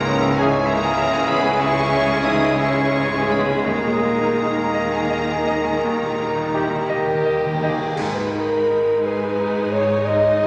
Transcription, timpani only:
5.83 5.91 D#3 soft
5.92 5.98 D#3 soft
6.00 6.06 D#3 soft
6.07 6.13 D#3 soft
6.14 6.21 D#3 medium
6.30 6.36 D#3 medium
6.37 6.44 D#3 medium
6.46 6.51 D#3 medium
6.52 6.58 D#3 medium
6.59 6.66 D#3 medium
6.67 6.73 D#3 medium
6.75 6.80 D#3 medium
6.89 6.96 D#3 medium
6.97 7.04 D#3 medium
7.06 7.12 D#3 medium
7.13 7.20 D#3 medium
7.21 7.27 D#3 medium
7.28 7.35 D#3 medium
7.36 7.44 D#3 medium
7.45 7.52 D#3 medium
7.53 7.60 D#3 loud
7.61 7.68 D#3 loud
7.69 7.76 D#3 loud
7.77 7.83 D#3 loud
7.84 7.91 D#3 loud
7.98 9.00 G#2 loud

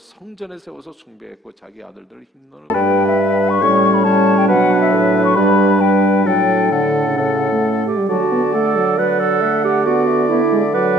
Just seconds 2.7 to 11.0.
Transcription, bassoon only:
2.75 3.64 G2 medium
3.62 4.48 A2 soft
4.49 4.92 B2 medium
4.92 5.38 A2 soft
5.37 6.28 G2 soft
6.27 7.18 A2 soft
7.19 7.86 A2 soft
8.10 10.99 D3 soft

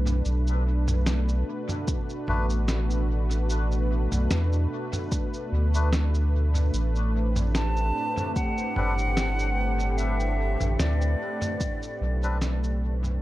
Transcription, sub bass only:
0.00 0.22 B1 loud
0.26 1.44 B1 loud
2.28 4.08 A1 loud
4.12 4.29 B1 medium
4.31 4.67 E2 medium
5.52 6.71 D2 loud
6.74 7.92 A1 loud
8.77 10.57 G1 loud
10.61 10.77 A1 medium
10.79 11.16 D2 medium
12.01 13.19 B1 loud

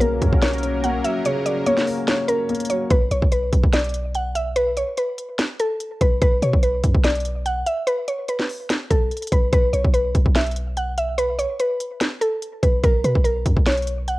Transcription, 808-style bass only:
0.00 0.20 B1 loud
0.22 0.32 F#2 loud
0.33 1.01 B1 loud
2.91 3.10 B1 loud
3.11 3.22 B1 loud
3.22 3.51 B1 loud
3.53 3.63 B1 loud
3.64 4.84 B1 loud
6.01 6.21 B1 loud
6.22 6.41 B1 loud
6.42 6.53 B2 loud
6.53 6.83 B1 loud
6.84 6.94 F#2 loud
6.95 7.64 B1 loud
8.91 9.10 B1 loud
9.32 9.52 B1 loud
9.53 9.73 B1 loud
9.73 9.84 B1 loud
9.84 10.14 B1 loud
10.15 10.25 B1 loud
10.26 11.46 B1 loud
12.63 12.83 B1 loud
12.84 13.04 B1 loud
13.04 13.15 B2 loud
13.15 13.45 B1 loud
13.46 13.56 F#2 loud
13.57 14.19 B1 loud

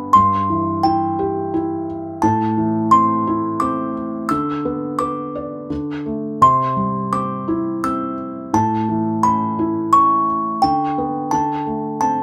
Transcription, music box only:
0.00 0.16 B5 medium
0.13 0.85 C6 medium
0.83 1.83 G5 medium
2.22 2.94 A5 medium
2.91 3.63 C6 medium
3.60 4.32 D6 medium
4.29 4.95 E6 medium
4.99 6.01 D6 medium
6.42 7.15 C6 medium
7.13 7.79 D6 medium
7.84 8.56 E6 medium
8.54 9.26 A5 medium
9.23 9.89 B5 medium
9.93 10.64 C#6 medium
10.62 11.34 G5 medium
11.31 12.00 A5 medium
12.01 12.23 A5 medium

